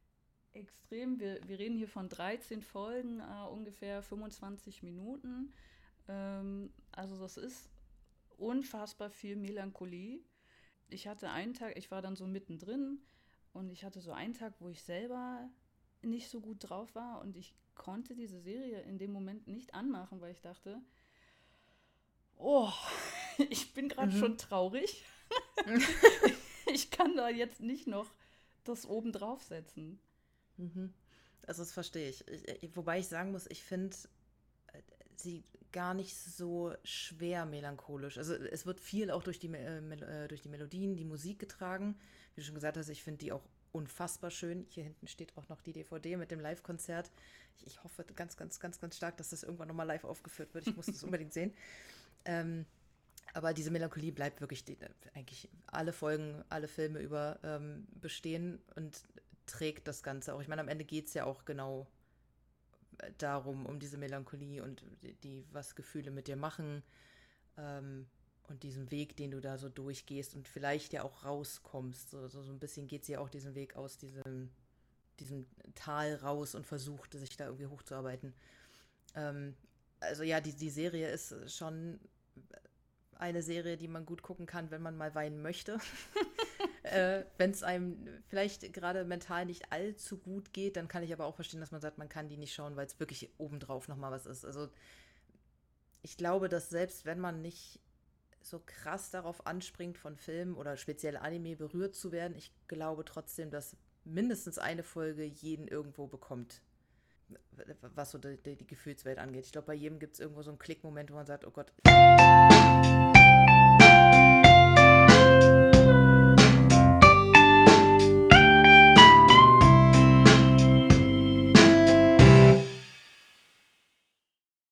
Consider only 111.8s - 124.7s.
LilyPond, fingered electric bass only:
\new Staff \with { instrumentName = "Fingered electric bass" } { \clef bass \time 4/4 \key c \major \tempo 4 = 93 f,,2 c,2 | f,,2 c,2 | g,,2 d,2 | c,2 g,,2 |
c,8 r2. r8 | }